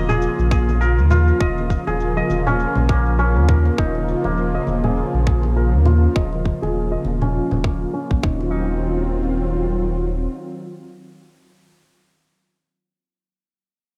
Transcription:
Already playing: D#1 C#3 F3 A#3 C4 D#4 F4 F#4 D#5
0.09 G#4, low conga, shaker
0.22 shaker
0.39 A#1, shaker
0.51 G#4, kick, shaker
0.69 high conga, shaker
0.81 A#4, shaker
0.98 D#2, shaker
1.10 F4, muted conga, low conga, shaker
1.28 shaker
1.40 D#1 D#5, kick, shaker
1.58 high conga, shaker
1.70 kick, high conga, shaker
1.87 D#1 G#4, high conga, shaker
2.00 shaker
2.17 D#5, shaker
2.30 D#1, high conga, shaker
2.47 C#4, muted conga, low conga, shaker
2.59 shaker
2.75 A#1, low conga, shaker
2.89 A#3, kick, shaker
3.06 shaker
3.19 C#4, shaker
3.36 D#2, shaker
3.48 A#4, kick, low conga, shaker
3.65 muted conga, shaker
3.78 D#1 D#4, kick
3.95 high conga, shaker
4.08 shaker
4.24 D#1 A#3, high conga, shaker
4.38 shaker
4.55 D#5, shaker
4.67 D#1, high conga, shaker
4.84 G#4, low conga, shaker
4.97 shaker
5.14 A#1, shaker
5.27 G#4, kick, shaker
5.43 high conga, shaker
5.56 A#4, shaker
5.73 D#2, shaker
5.85 F4, muted conga, low conga, shaker
6.03 shaker
6.16 D#1 D#5, kick
6.33 high conga, shaker
6.45 kick, high conga, shaker
6.62 D#1 G#4, high conga, shaker
6.75 shaker
6.92 D#5, shaker
7.05 D#1, high conga, shaker
7.21 C#4, muted conga, low conga, shaker
7.35 shaker
7.51 D#1, low conga
7.64 A#3, kick
7.81 shaker
7.94 C#4, shaker
8.11 A#1, kick
8.23 D#1 D#3 F#3 C4 D#4 F4, kick, low conga
8.41 muted conga

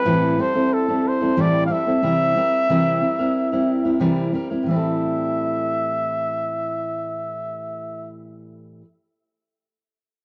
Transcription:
Already playing: B4
0.05 A2 E3 G3 C4 E4 A4
0.38 G3 C4 E4 A4 C5
0.55 G3 C4 E4 A4
0.74 A4
0.88 G3 C4 E4 A4
1.08 C5
1.21 G3 C4 E4 A4
1.37 A2 E3 G3 C4 E4 A4
1.41 D5
1.66 G3 C4 F5
1.71 E4 A4 E5
1.86 G3 C4 E4 A4
2.02 C3 E3 G3 C4 E4 A#4
2.36 G3 C4 E4 A#4
2.69 C3 E3 G3 C4 E4 A#4
3.02 G3 C4 E4 A#4
3.19 G3 C4 E4 A#4
3.52 G3 C4 E4 A#4
3.85 G3 C4 E4 A#4
4.00 C3 E3 G3 C4 E4 A#4
4.33 G3 C4 E4 A#4
4.50 G3 C4 E4 A#4
4.63 A2 E3
4.69 G3 C4 E5
4.74 E4 A4

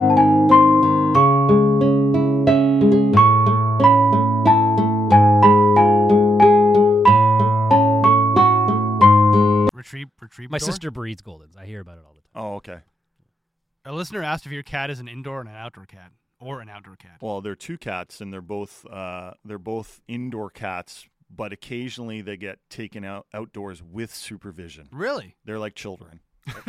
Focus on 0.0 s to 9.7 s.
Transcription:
Already playing: G#2 D#3 C4
0.10 A5
0.17 D#4 G#5
0.49 C4 C6
0.83 D#3
1.14 C#3 C#6
1.49 G#3
1.81 C#4
2.14 E4
2.47 C#4 E5
2.81 G#3
2.92 G#4
3.13 A2 C#6
3.46 A3
3.80 C#4
3.84 B5
4.13 A3
4.45 E4 A5
4.78 A3
5.10 G#2 G#5
5.43 G#3 B5
5.76 F4 G#5
6.09 G#3
6.40 G#4 G#5
6.74 G#3
7.05 A2 B5
7.39 A3
7.71 C#4 A5
8.04 A3 C#6
8.36 F#4 C#6
8.68 A3
9.01 G#2 C6
9.33 G#3

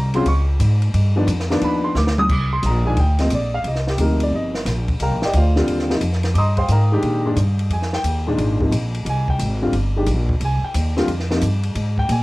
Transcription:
Already playing: C2 A#5
0.14 C#3 F#3 C4 F4 C6, ride
0.25 C#2 C#6, ride
0.60 G#2, hi-hat pedal, ride
0.82 ride
0.94 G2, ride
1.16 D#3 F3 B3 D4
1.27 F2, hi-hat pedal, ride
1.40 snare
1.50 D#3 F3 B3 D4, snare
1.61 D#2 B5, ride
1.84 C6
1.95 D2 D6, snare, hi-hat pedal
2.07 snare
2.18 D#6, mid tom
2.29 C2 D6, kick, crash
2.53 C6
2.63 A#1 A#5, hi-hat pedal, ride
2.85 A#2 D#3 G#3 D4 G#5
2.96 D2 G5, ride
3.19 C3 F3 A#3 C4 D#5, snare, ride
3.30 A#1, hi-hat pedal, ride
3.35 D5
3.54 F5
3.64 C2 D#5, ride
3.76 snare
3.87 G4, snare
3.98 D2 C3 F3 A#3 D#4 A#4, hi-hat pedal, ride
4.20 D5, ride
4.31 G1
4.35 D#5
4.55 snare
4.65 A#1, snare, hi-hat pedal, ride
4.88 kick, ride
5.00 C2 A#4 F5 G5 A#5, ride
5.11 A#1
5.22 G1 G4 D5 D#5 G5, snare
5.33 D2 F4 F5, hi-hat pedal, ride
5.37 C5 D5
5.56 D3 G3 C4 F4, snare
5.67 D#2, ride
5.79 snare
5.90 C3 F3 A#3 D#4, snare
6.01 F2, hi-hat pedal, ride
6.13 snare
6.23 snare, ride
6.34 G2 D#5 D6, ride
6.38 A#5 C6 D#6
6.57 C5 F5 G5 C6, kick, ride
6.68 G#2 A#4 F5 G5 A#5, hi-hat pedal, ride
6.92 D#3 G#3 D4 G4
7.02 A#2, ride
7.25 A#2 D#3 G#3 D4
7.36 G2, hi-hat pedal, ride
7.59 ride
7.70 F2 G#5, ride
7.82 snare
7.93 G5, snare
8.03 D#2, hi-hat pedal, ride
8.27 A#2 D#3 G#3 D4
8.38 G#1, ride
8.61 C3 F3 A#3 D#4, kick
8.72 A#1, hi-hat pedal, ride
8.95 ride
9.05 C2, ride
9.10 G#5
9.28 G5, kick
9.39 G#1, hi-hat pedal, ride
9.62 D3 G3 C4 F4
9.72 G1, ride
9.96 D#3 G#3 D4 G4
10.06 A#1, hi-hat pedal, ride
10.29 kick
10.40 C2, ride
10.45 G#5
10.63 G5, muted upright bass stroke
10.74 D#2, hi-hat pedal, ride
10.97 D3 G3 C4 F4, snare
11.08 F2, ride
11.20 snare
11.31 C3 F3 A#3 D#4, snare
11.41 G2, hi-hat pedal, ride
11.63 ride
11.75 G#2, ride
11.98 G5, kick
12.09 A#2 G#5, hi-hat pedal, ride

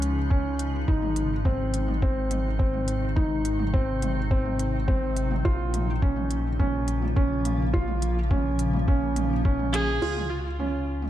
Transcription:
Already playing: C#2 C#3 F3 G#3 C#4 D#4
0.02 closed hi-hat
0.30 C#4, kick
0.59 closed hi-hat
0.88 G#1 C3 D#3 D#4, kick
1.02 mid tom
1.16 closed hi-hat
1.45 C4, kick, mid tom
1.74 closed hi-hat
1.88 mid tom
2.02 C4, kick
2.31 closed hi-hat, mid tom
2.59 C4, kick
2.74 mid tom
2.88 closed hi-hat
3.16 F#3 D#4, kick, mid tom
3.45 closed hi-hat
3.59 mid tom
3.74 C4, kick
4.02 closed hi-hat, mid tom
4.31 C4, kick
4.45 mid tom
4.59 closed hi-hat
4.88 C4, kick, mid tom
5.17 closed hi-hat
5.31 mid tom
5.45 A#1 C#3 F3 A#3 F4, kick
5.74 closed hi-hat, mid tom
6.02 C#4, kick
6.16 mid tom
6.31 closed hi-hat
6.59 C#4, kick, mid tom
6.88 closed hi-hat
7.02 mid tom
7.16 C#4, kick
7.45 closed hi-hat, mid tom
7.73 D#4 F4, kick
7.88 mid tom
8.02 closed hi-hat
8.31 C#4, kick, mid tom
8.59 closed hi-hat
8.73 mid tom
8.88 C#4, kick
9.16 closed hi-hat, mid tom
9.45 C#4, kick
9.59 mid tom
9.73 G#4, closed hi-hat
10.01 C#2 C#3 F3 G#3 F4, crash
10.17 mid tom
10.29 F4
10.38 F#4
10.44 F4
10.59 C#4, mid tom
11.02 mid tom

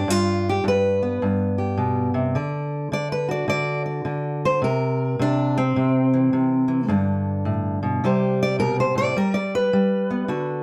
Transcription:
Already playing: D4
0.08 G2 F4
0.49 G4
0.64 G2
0.68 B4
1.03 B3
1.22 G2
1.58 G4
1.77 B2
2.14 C3
2.35 D3 D5
2.92 D3 D5
3.12 B4
3.28 F#4 D5
3.48 D3 D5
3.86 D5
4.05 D3
4.45 C5
4.62 C3 A#4
5.19 C3 D4
5.58 C4
5.76 C3
6.14 E3
6.33 C3
6.68 E3
6.88 G2 D3
7.45 A2
7.83 B2
8.04 C3 G3 G4 C5
8.43 D5
8.59 B2 A#4
8.80 C5
8.95 A2 D5
9.16 G3 A#4
9.34 D5
9.55 B4
9.73 G3
10.11 B3
10.28 D3 F#4

